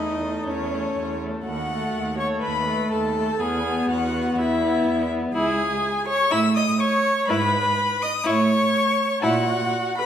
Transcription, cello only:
0, 0, Header, 1, 2, 480
1, 0, Start_track
1, 0, Key_signature, 4, "major"
1, 0, Tempo, 487013
1, 1435, Time_signature, 4, 2, 24, 8
1, 9907, End_track
2, 0, Start_track
2, 0, Title_t, "Cello"
2, 0, Program_c, 0, 42
2, 0, Note_on_c, 0, 40, 36
2, 410, Note_off_c, 0, 40, 0
2, 468, Note_on_c, 0, 40, 43
2, 895, Note_off_c, 0, 40, 0
2, 952, Note_on_c, 0, 40, 42
2, 1378, Note_off_c, 0, 40, 0
2, 1438, Note_on_c, 0, 39, 43
2, 1862, Note_off_c, 0, 39, 0
2, 1912, Note_on_c, 0, 39, 41
2, 2338, Note_off_c, 0, 39, 0
2, 2403, Note_on_c, 0, 39, 46
2, 2820, Note_off_c, 0, 39, 0
2, 2871, Note_on_c, 0, 39, 45
2, 3296, Note_off_c, 0, 39, 0
2, 3359, Note_on_c, 0, 40, 51
2, 3782, Note_off_c, 0, 40, 0
2, 3834, Note_on_c, 0, 40, 49
2, 4259, Note_off_c, 0, 40, 0
2, 4312, Note_on_c, 0, 40, 50
2, 4736, Note_off_c, 0, 40, 0
2, 4792, Note_on_c, 0, 40, 51
2, 5212, Note_off_c, 0, 40, 0
2, 5264, Note_on_c, 0, 37, 57
2, 5664, Note_off_c, 0, 37, 0
2, 6224, Note_on_c, 0, 45, 67
2, 6621, Note_off_c, 0, 45, 0
2, 7174, Note_on_c, 0, 44, 67
2, 7576, Note_off_c, 0, 44, 0
2, 8142, Note_on_c, 0, 45, 70
2, 8540, Note_off_c, 0, 45, 0
2, 9098, Note_on_c, 0, 46, 67
2, 9501, Note_off_c, 0, 46, 0
2, 9907, End_track
0, 0, End_of_file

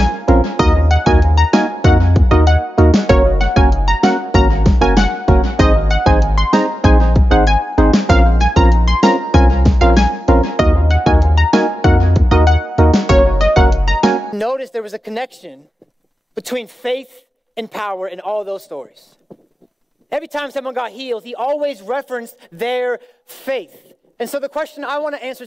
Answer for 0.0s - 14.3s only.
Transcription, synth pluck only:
0, 0, Header, 1, 2, 480
1, 0, Start_track
1, 0, Tempo, 625000
1, 457, Time_signature, 4, 2, 24, 8
1, 11002, End_track
2, 0, Start_track
2, 0, Title_t, "Synth pluck"
2, 0, Program_c, 0, 84
2, 0, Note_on_c, 0, 80, 86
2, 316, Note_off_c, 0, 80, 0
2, 455, Note_on_c, 0, 75, 110
2, 556, Note_off_c, 0, 75, 0
2, 697, Note_on_c, 0, 78, 79
2, 797, Note_off_c, 0, 78, 0
2, 815, Note_on_c, 0, 80, 82
2, 916, Note_off_c, 0, 80, 0
2, 1056, Note_on_c, 0, 82, 80
2, 1157, Note_off_c, 0, 82, 0
2, 1176, Note_on_c, 0, 80, 82
2, 1277, Note_off_c, 0, 80, 0
2, 1417, Note_on_c, 0, 78, 88
2, 1517, Note_off_c, 0, 78, 0
2, 1774, Note_on_c, 0, 75, 75
2, 1876, Note_off_c, 0, 75, 0
2, 1897, Note_on_c, 0, 78, 84
2, 2235, Note_off_c, 0, 78, 0
2, 2375, Note_on_c, 0, 73, 101
2, 2476, Note_off_c, 0, 73, 0
2, 2616, Note_on_c, 0, 78, 76
2, 2717, Note_off_c, 0, 78, 0
2, 2736, Note_on_c, 0, 80, 81
2, 2837, Note_off_c, 0, 80, 0
2, 2978, Note_on_c, 0, 82, 81
2, 3078, Note_off_c, 0, 82, 0
2, 3099, Note_on_c, 0, 78, 82
2, 3199, Note_off_c, 0, 78, 0
2, 3340, Note_on_c, 0, 82, 92
2, 3439, Note_off_c, 0, 82, 0
2, 3698, Note_on_c, 0, 80, 78
2, 3798, Note_off_c, 0, 80, 0
2, 3819, Note_on_c, 0, 78, 85
2, 4157, Note_off_c, 0, 78, 0
2, 4298, Note_on_c, 0, 75, 102
2, 4398, Note_off_c, 0, 75, 0
2, 4536, Note_on_c, 0, 78, 79
2, 4637, Note_off_c, 0, 78, 0
2, 4655, Note_on_c, 0, 80, 78
2, 4757, Note_off_c, 0, 80, 0
2, 4896, Note_on_c, 0, 84, 80
2, 4997, Note_off_c, 0, 84, 0
2, 5017, Note_on_c, 0, 82, 81
2, 5117, Note_off_c, 0, 82, 0
2, 5257, Note_on_c, 0, 80, 91
2, 5357, Note_off_c, 0, 80, 0
2, 5616, Note_on_c, 0, 78, 75
2, 5717, Note_off_c, 0, 78, 0
2, 5738, Note_on_c, 0, 80, 84
2, 6076, Note_off_c, 0, 80, 0
2, 6218, Note_on_c, 0, 77, 106
2, 6318, Note_off_c, 0, 77, 0
2, 6457, Note_on_c, 0, 80, 78
2, 6558, Note_off_c, 0, 80, 0
2, 6578, Note_on_c, 0, 82, 81
2, 6678, Note_off_c, 0, 82, 0
2, 6816, Note_on_c, 0, 84, 74
2, 6917, Note_off_c, 0, 84, 0
2, 6935, Note_on_c, 0, 82, 83
2, 7037, Note_off_c, 0, 82, 0
2, 7174, Note_on_c, 0, 80, 89
2, 7276, Note_off_c, 0, 80, 0
2, 7534, Note_on_c, 0, 77, 78
2, 7636, Note_off_c, 0, 77, 0
2, 7654, Note_on_c, 0, 80, 88
2, 7994, Note_off_c, 0, 80, 0
2, 8133, Note_on_c, 0, 75, 107
2, 8235, Note_off_c, 0, 75, 0
2, 8376, Note_on_c, 0, 78, 76
2, 8477, Note_off_c, 0, 78, 0
2, 8496, Note_on_c, 0, 80, 83
2, 8597, Note_off_c, 0, 80, 0
2, 8736, Note_on_c, 0, 82, 79
2, 8837, Note_off_c, 0, 82, 0
2, 8856, Note_on_c, 0, 80, 86
2, 8957, Note_off_c, 0, 80, 0
2, 9095, Note_on_c, 0, 78, 89
2, 9196, Note_off_c, 0, 78, 0
2, 9456, Note_on_c, 0, 75, 78
2, 9557, Note_off_c, 0, 75, 0
2, 9576, Note_on_c, 0, 78, 86
2, 9915, Note_off_c, 0, 78, 0
2, 10054, Note_on_c, 0, 73, 102
2, 10156, Note_off_c, 0, 73, 0
2, 10296, Note_on_c, 0, 75, 79
2, 10397, Note_off_c, 0, 75, 0
2, 10414, Note_on_c, 0, 78, 80
2, 10516, Note_off_c, 0, 78, 0
2, 10657, Note_on_c, 0, 82, 78
2, 10757, Note_off_c, 0, 82, 0
2, 10777, Note_on_c, 0, 80, 79
2, 10877, Note_off_c, 0, 80, 0
2, 11002, End_track
0, 0, End_of_file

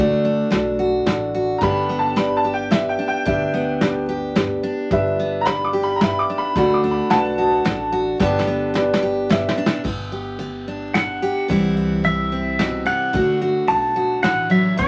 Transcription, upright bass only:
0, 0, Header, 1, 2, 480
1, 0, Start_track
1, 0, Key_signature, 1, "major"
1, 0, Tempo, 548948
1, 1417, Time_signature, 3, 2, 24, 8
1, 13003, End_track
2, 0, Start_track
2, 0, Title_t, "Upright bass"
2, 0, Program_c, 0, 32
2, 0, Note_on_c, 0, 38, 89
2, 359, Note_off_c, 0, 38, 0
2, 454, Note_on_c, 0, 35, 82
2, 863, Note_off_c, 0, 35, 0
2, 931, Note_on_c, 0, 33, 74
2, 1341, Note_off_c, 0, 33, 0
2, 1413, Note_on_c, 0, 31, 84
2, 2570, Note_off_c, 0, 31, 0
2, 2854, Note_on_c, 0, 38, 80
2, 4010, Note_off_c, 0, 38, 0
2, 4292, Note_on_c, 0, 31, 89
2, 5448, Note_off_c, 0, 31, 0
2, 5734, Note_on_c, 0, 38, 91
2, 6119, Note_off_c, 0, 38, 0
2, 6211, Note_on_c, 0, 35, 78
2, 6619, Note_off_c, 0, 35, 0
2, 6696, Note_on_c, 0, 33, 82
2, 7102, Note_off_c, 0, 33, 0
2, 7174, Note_on_c, 0, 31, 97
2, 8328, Note_off_c, 0, 31, 0
2, 8613, Note_on_c, 0, 31, 81
2, 9768, Note_off_c, 0, 31, 0
2, 10052, Note_on_c, 0, 36, 85
2, 11208, Note_off_c, 0, 36, 0
2, 11491, Note_on_c, 0, 38, 84
2, 11876, Note_off_c, 0, 38, 0
2, 11971, Note_on_c, 0, 35, 77
2, 12379, Note_off_c, 0, 35, 0
2, 12448, Note_on_c, 0, 33, 78
2, 12858, Note_off_c, 0, 33, 0
2, 12930, Note_on_c, 0, 31, 82
2, 13003, Note_off_c, 0, 31, 0
2, 13003, End_track
0, 0, End_of_file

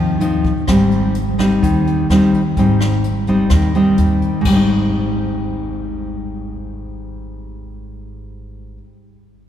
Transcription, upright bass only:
0, 0, Header, 1, 2, 480
1, 0, Start_track
1, 0, Key_signature, -4, "major"
1, 0, Tempo, 472069
1, 689, Time_signature, 4, 2, 24, 8
1, 9644, End_track
2, 0, Start_track
2, 0, Title_t, "Upright bass"
2, 0, Program_c, 0, 32
2, 0, Note_on_c, 0, 39, 96
2, 647, Note_off_c, 0, 39, 0
2, 690, Note_on_c, 0, 32, 87
2, 1607, Note_off_c, 0, 32, 0
2, 1656, Note_on_c, 0, 39, 87
2, 2098, Note_off_c, 0, 39, 0
2, 2131, Note_on_c, 0, 39, 86
2, 2352, Note_off_c, 0, 39, 0
2, 2614, Note_on_c, 0, 32, 88
2, 3529, Note_off_c, 0, 32, 0
2, 3564, Note_on_c, 0, 39, 86
2, 4011, Note_off_c, 0, 39, 0
2, 4047, Note_on_c, 0, 39, 81
2, 4270, Note_off_c, 0, 39, 0
2, 4526, Note_on_c, 0, 32, 79
2, 8923, Note_off_c, 0, 32, 0
2, 9644, End_track
0, 0, End_of_file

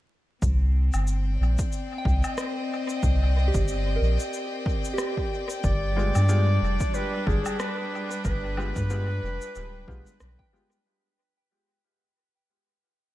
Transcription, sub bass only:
0, 0, Header, 1, 2, 480
1, 0, Start_track
1, 0, Key_signature, -3, "minor"
1, 0, Tempo, 652174
1, 311, Time_signature, 4, 2, 24, 8
1, 9678, End_track
2, 0, Start_track
2, 0, Title_t, "Sub bass"
2, 0, Program_c, 0, 38
2, 310, Note_on_c, 0, 36, 94
2, 662, Note_off_c, 0, 36, 0
2, 690, Note_on_c, 0, 31, 81
2, 1012, Note_off_c, 0, 31, 0
2, 1033, Note_on_c, 0, 34, 95
2, 1154, Note_off_c, 0, 34, 0
2, 1512, Note_on_c, 0, 36, 87
2, 1633, Note_off_c, 0, 36, 0
2, 2231, Note_on_c, 0, 36, 96
2, 2583, Note_off_c, 0, 36, 0
2, 2610, Note_on_c, 0, 31, 83
2, 2931, Note_off_c, 0, 31, 0
2, 2952, Note_on_c, 0, 34, 95
2, 3074, Note_off_c, 0, 34, 0
2, 4150, Note_on_c, 0, 31, 96
2, 4503, Note_off_c, 0, 31, 0
2, 4529, Note_on_c, 0, 43, 82
2, 4851, Note_off_c, 0, 43, 0
2, 4870, Note_on_c, 0, 29, 96
2, 4993, Note_off_c, 0, 29, 0
2, 5351, Note_on_c, 0, 31, 92
2, 5473, Note_off_c, 0, 31, 0
2, 6071, Note_on_c, 0, 31, 95
2, 6423, Note_off_c, 0, 31, 0
2, 6449, Note_on_c, 0, 43, 84
2, 6771, Note_off_c, 0, 43, 0
2, 6791, Note_on_c, 0, 29, 98
2, 6913, Note_off_c, 0, 29, 0
2, 7033, Note_on_c, 0, 26, 96
2, 7247, Note_off_c, 0, 26, 0
2, 7272, Note_on_c, 0, 35, 93
2, 7393, Note_off_c, 0, 35, 0
2, 7513, Note_on_c, 0, 35, 94
2, 7634, Note_off_c, 0, 35, 0
2, 9678, End_track
0, 0, End_of_file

